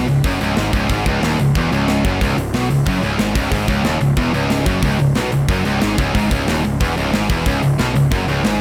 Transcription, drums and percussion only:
0.08 open hi-hat
0.24 kick, open hi-hat
0.41 open hi-hat
0.57 snare, open hi-hat
0.73 kick, open hi-hat
0.89 kick, open hi-hat
1.06 kick, open hi-hat
1.23 snare, open hi-hat
1.39 open hi-hat
1.55 kick, open hi-hat
1.72 open hi-hat
1.88 snare, open hi-hat
2.05 kick, open hi-hat
2.21 kick, open hi-hat
2.38 open hi-hat
2.54 snare, open hi-hat
2.70 open hi-hat
2.87 kick, open hi-hat
3.03 open hi-hat
3.19 snare, open hi-hat
3.35 kick, open hi-hat
3.52 kick, open hi-hat
3.68 kick, open hi-hat
3.85 snare, open hi-hat
4.01 open hi-hat
4.17 kick, open hi-hat
4.34 open hi-hat
4.50 snare, open hi-hat
4.66 kick, open hi-hat
4.82 kick, open hi-hat
4.99 open hi-hat
5.15 snare, open hi-hat
5.32 open hi-hat
5.49 kick, open hi-hat
5.65 open hi-hat
5.81 snare, open hi-hat
5.98 kick, open hi-hat
6.15 kick, open hi-hat
6.31 kick, open hi-hat
6.48 snare, open hi-hat
6.65 open hi-hat
6.81 kick, open hi-hat
6.98 open hi-hat
7.13 snare, open hi-hat
7.30 kick, open hi-hat
7.46 kick, open hi-hat
7.63 open hi-hat
7.79 snare, open hi-hat
7.96 open hi-hat
8.12 kick, open hi-hat
8.28 open hi-hat
8.45 snare, open hi-hat

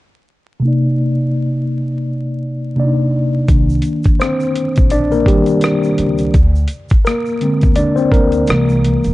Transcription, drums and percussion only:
3.48 kick, closed hi-hat, shaker
3.69 shaker
3.82 closed hi-hat, shaker
4.03 kick, closed hi-hat, shaker
4.21 cross-stick, closed hi-hat, shaker
4.40 shaker
4.55 closed hi-hat
4.76 kick, closed hi-hat, shaker
4.90 closed hi-hat, shaker
5.12 shaker
5.26 kick, closed hi-hat
5.46 closed hi-hat, shaker
5.61 cross-stick, closed hi-hat, shaker
5.83 shaker
5.98 closed hi-hat
6.18 closed hi-hat, shaker
6.34 kick, closed hi-hat, shaker
6.55 shaker
6.68 closed hi-hat, shaker
6.89 kick, closed hi-hat, shaker
7.06 cross-stick, closed hi-hat, shaker
7.26 shaker
7.41 closed hi-hat
7.61 kick, closed hi-hat, shaker
7.76 closed hi-hat, shaker
7.97 shaker
8.12 kick, closed hi-hat
8.32 closed hi-hat, shaker
8.47 cross-stick, closed hi-hat, shaker
8.69 shaker
8.84 closed hi-hat
9.04 closed hi-hat, shaker

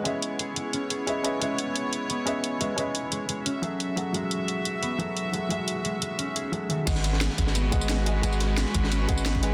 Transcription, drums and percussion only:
0.05 closed hi-hat
0.22 closed hi-hat
0.39 closed hi-hat
0.56 closed hi-hat
0.73 closed hi-hat
0.90 closed hi-hat
1.07 closed hi-hat
1.24 closed hi-hat
1.42 closed hi-hat
1.58 closed hi-hat
1.76 closed hi-hat
1.93 closed hi-hat
2.10 closed hi-hat
2.27 closed hi-hat
2.44 closed hi-hat
2.61 closed hi-hat
2.78 closed hi-hat
2.95 closed hi-hat
3.12 closed hi-hat
3.29 closed hi-hat
3.46 closed hi-hat
3.63 closed hi-hat
3.80 closed hi-hat
3.97 closed hi-hat
4.14 closed hi-hat
4.31 closed hi-hat
4.48 closed hi-hat
4.65 closed hi-hat
4.83 closed hi-hat
5.00 closed hi-hat
5.17 closed hi-hat
5.34 closed hi-hat
5.50 closed hi-hat
5.68 closed hi-hat
5.85 closed hi-hat
6.02 closed hi-hat
6.19 closed hi-hat
6.36 closed hi-hat
6.53 closed hi-hat
6.70 closed hi-hat
6.87 kick, closed hi-hat, crash, ride, tambourine
6.96 snare, tambourine
7.04 closed hi-hat, ride, tambourine
7.13 snare
7.21 snare, closed hi-hat, ride, tambourine
7.30 snare
7.38 kick, closed hi-hat, ride
7.47 snare
7.55 closed hi-hat, ride, tambourine
7.72 kick, closed hi-hat, ride, tambourine
7.81 cross-stick, tambourine
7.89 snare, closed hi-hat, ride, tambourine
8.06 closed hi-hat, ride
8.23 closed hi-hat, ride, tambourine
8.32 ride, tambourine
8.40 cross-stick, snare, closed hi-hat, ride, tambourine
8.57 snare, closed hi-hat, ride, tambourine
8.66 snare
8.74 kick, closed hi-hat, ride
8.84 cross-stick, snare
8.91 closed hi-hat, ride, tambourine
9.09 kick, closed hi-hat, ride, tambourine
9.18 tambourine
9.26 snare, closed hi-hat, ride, tambourine
9.35 kick
9.43 closed hi-hat, ride

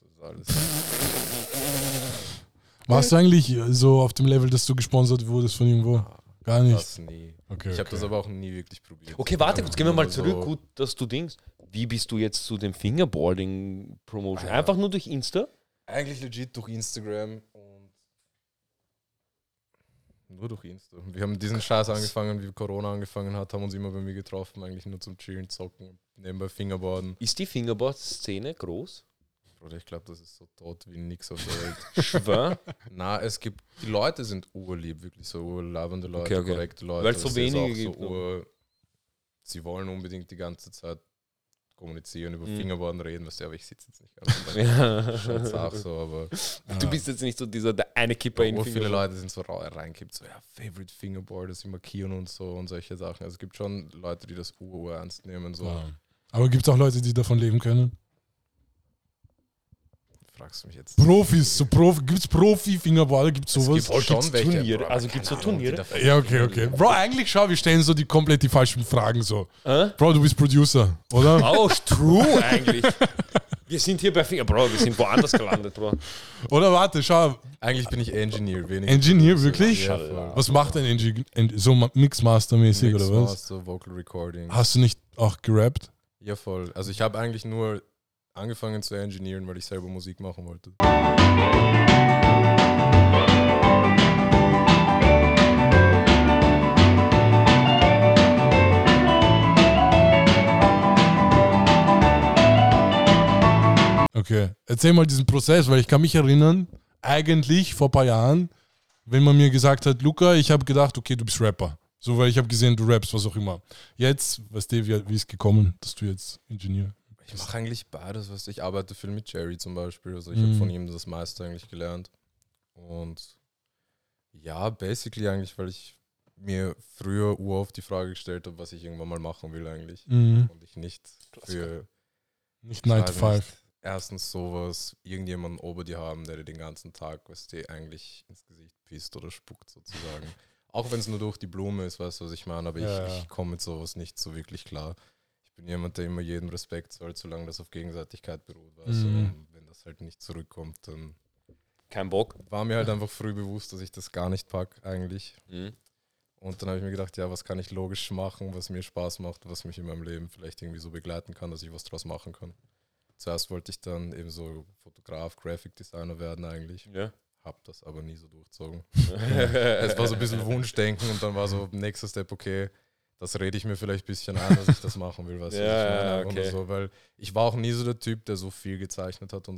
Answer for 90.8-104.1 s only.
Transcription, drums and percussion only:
90.83 kick, closed hi-hat
91.04 closed hi-hat
91.18 snare, closed hi-hat
91.39 closed hi-hat
91.53 kick, closed hi-hat
91.74 closed hi-hat
91.88 kick, snare, closed hi-hat
92.08 closed hi-hat
92.22 kick, closed hi-hat
92.43 closed hi-hat
92.58 snare, closed hi-hat
92.79 closed hi-hat
92.93 kick, closed hi-hat
93.13 closed hi-hat
93.28 kick, snare, closed hi-hat
93.48 closed hi-hat
93.63 kick, closed hi-hat
93.83 closed hi-hat
93.98 snare, closed hi-hat
94.18 closed hi-hat
94.32 kick, closed hi-hat
94.53 closed hi-hat
94.67 kick, snare, closed hi-hat
94.88 closed hi-hat
95.02 kick, closed hi-hat
95.22 closed hi-hat
95.37 snare, closed hi-hat
95.58 closed hi-hat
95.72 kick, closed hi-hat
95.93 closed hi-hat
96.07 kick, snare, closed hi-hat
96.27 closed hi-hat
96.42 kick, closed hi-hat
96.62 closed hi-hat
96.77 snare, closed hi-hat
96.97 closed hi-hat
97.12 kick, closed hi-hat
97.32 closed hi-hat
97.47 kick, snare, closed hi-hat
97.67 closed hi-hat
97.82 kick, closed hi-hat
98.02 closed hi-hat
98.16 snare, closed hi-hat
98.37 closed hi-hat
98.52 kick, closed hi-hat
98.72 closed hi-hat
98.87 kick, snare, closed hi-hat
99.08 closed hi-hat
99.22 kick, closed hi-hat
99.42 closed hi-hat
99.57 snare, closed hi-hat
99.77 closed hi-hat
99.92 kick, closed hi-hat
100.13 closed hi-hat
100.27 kick, snare, closed hi-hat
100.47 closed hi-hat
100.62 kick, closed hi-hat
100.82 closed hi-hat
100.97 snare, closed hi-hat
101.17 closed hi-hat
101.32 kick, closed hi-hat
101.52 closed hi-hat
101.67 kick, snare, closed hi-hat
101.87 snare, closed hi-hat
102.02 kick, closed hi-hat
102.22 closed hi-hat
102.36 snare, closed hi-hat
102.57 closed hi-hat
102.71 kick, closed hi-hat
102.92 closed hi-hat
103.07 kick, snare, closed hi-hat
103.27 snare, closed hi-hat
103.41 kick, closed hi-hat
103.62 closed hi-hat
103.77 snare, closed hi-hat
103.97 closed hi-hat

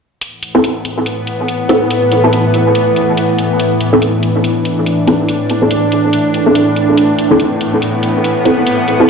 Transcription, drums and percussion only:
0.21 closed hi-hat
0.43 closed hi-hat
0.64 closed hi-hat
0.85 closed hi-hat
1.06 closed hi-hat
1.27 closed hi-hat
1.48 closed hi-hat
1.69 closed hi-hat
1.91 closed hi-hat
2.12 closed hi-hat
2.33 closed hi-hat
2.54 closed hi-hat
2.75 closed hi-hat
2.96 closed hi-hat
3.17 closed hi-hat
3.39 closed hi-hat
3.60 closed hi-hat
3.81 closed hi-hat
4.02 closed hi-hat
4.23 closed hi-hat
4.44 closed hi-hat
4.65 closed hi-hat
4.86 closed hi-hat
5.07 closed hi-hat
5.28 closed hi-hat
5.50 closed hi-hat
5.71 closed hi-hat
5.92 closed hi-hat
6.13 closed hi-hat
6.34 closed hi-hat
6.55 closed hi-hat
6.76 closed hi-hat
6.97 closed hi-hat
7.19 closed hi-hat
7.40 closed hi-hat
7.61 closed hi-hat
7.82 closed hi-hat
8.03 closed hi-hat
8.24 closed hi-hat
8.45 closed hi-hat
8.67 closed hi-hat
8.88 closed hi-hat

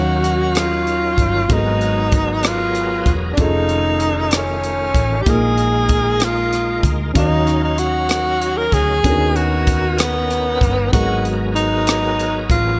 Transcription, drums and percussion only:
0.24 closed hi-hat
0.55 cross-stick, closed hi-hat
0.87 closed hi-hat
1.18 kick, closed hi-hat
1.50 kick, closed hi-hat
1.81 closed hi-hat
2.12 kick, closed hi-hat
2.43 cross-stick, closed hi-hat
2.75 closed hi-hat
3.06 kick, closed hi-hat
3.37 kick, closed hi-hat
3.69 closed hi-hat
4.00 closed hi-hat
4.31 cross-stick, closed hi-hat
4.64 closed hi-hat
4.94 kick, closed hi-hat
5.26 kick, closed hi-hat
5.58 closed hi-hat
5.89 kick, closed hi-hat
6.20 cross-stick, closed hi-hat
6.53 cross-stick, closed hi-hat
6.83 kick, closed hi-hat
7.15 kick, closed hi-hat
7.47 cross-stick, closed hi-hat
7.78 closed hi-hat
8.09 cross-stick, closed hi-hat
8.42 closed hi-hat
8.72 kick, closed hi-hat
9.04 kick, closed hi-hat
9.36 closed hi-hat
9.67 kick, closed hi-hat
9.98 cross-stick, closed hi-hat
10.30 cross-stick, closed hi-hat
10.61 kick, closed hi-hat
10.93 kick, closed hi-hat
11.25 closed hi-hat
11.56 closed hi-hat
11.87 cross-stick, closed hi-hat
12.19 closed hi-hat
12.50 kick, closed hi-hat

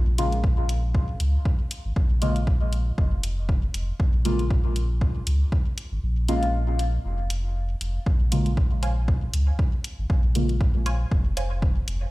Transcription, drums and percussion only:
0.18 closed hi-hat
0.32 closed hi-hat
0.44 kick
0.69 closed hi-hat
0.95 kick
1.20 closed hi-hat
1.45 kick
1.71 closed hi-hat
1.96 kick
2.22 closed hi-hat
2.36 closed hi-hat
2.47 kick
2.73 closed hi-hat
2.98 kick
3.23 closed hi-hat
3.49 kick
3.74 closed hi-hat
4.00 kick
4.25 closed hi-hat
4.39 closed hi-hat
4.51 kick
4.76 closed hi-hat
5.01 kick
5.27 closed hi-hat
5.52 kick
5.78 closed hi-hat
6.29 closed hi-hat
6.43 closed hi-hat
6.79 closed hi-hat
7.30 closed hi-hat
7.81 closed hi-hat
8.06 kick
8.32 closed hi-hat
8.46 closed hi-hat
8.57 kick
8.83 closed hi-hat
9.08 kick
9.34 closed hi-hat
9.59 kick
9.84 closed hi-hat
10.10 kick
10.35 closed hi-hat
10.49 closed hi-hat
10.61 kick
10.86 closed hi-hat
11.12 kick
11.37 closed hi-hat
11.62 kick
11.88 closed hi-hat

